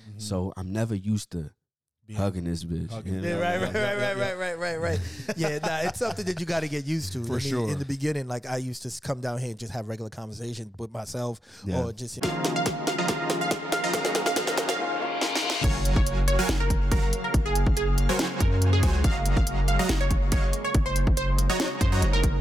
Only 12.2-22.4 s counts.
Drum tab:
CC |------------------------------------------------|------------------------------------------------|x-----------------------------------------------|------------------------------------------------|
HH |x-----x-----x-----x-----x-----x-----x-----x-----|x-----x-----x-----x-----------------------------|x-----x-----x-----x-----x-----x-----x-----x-----|x-----x-----x-----x-----x-----x-----x-----x-----|
SD |o-----o-----o-----o-----o-----o-----o-----o-----|o--o--o--o--o--o--o--o--------------o---o---o---|------------------------o-----------------------|------------------------o-----------------------|
BD |o-----------o-----------o-----------o-----------|o-----------o-----------------------------------|o--------o--------------------o-----o-----------|o--------o--------------------o-----------o-----|

CC |------------------------------------------------|------------------------------------------------|
HH |x-----x-----x-----x-----x-----x-----x-----x-----|x-----x-----x-----x-----x-----x-----x-----x-----|
SD |------------------------o-----------------------|------------------------o-----------------------|
BD |o--------o--------------------o-----o-----------|o--------o--------------------o-----------o-----|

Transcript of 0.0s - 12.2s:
Mm-hmm. So I'm never used to hugging this bitch. Hugging. you know? Yeah, right, right, right, right, right, right, right, right. Yeah, nah, it's something that you got to get used to. For I mean, sure. In the beginning, like I used to s- come down here and just have regular conversation with myself, Yeah. or just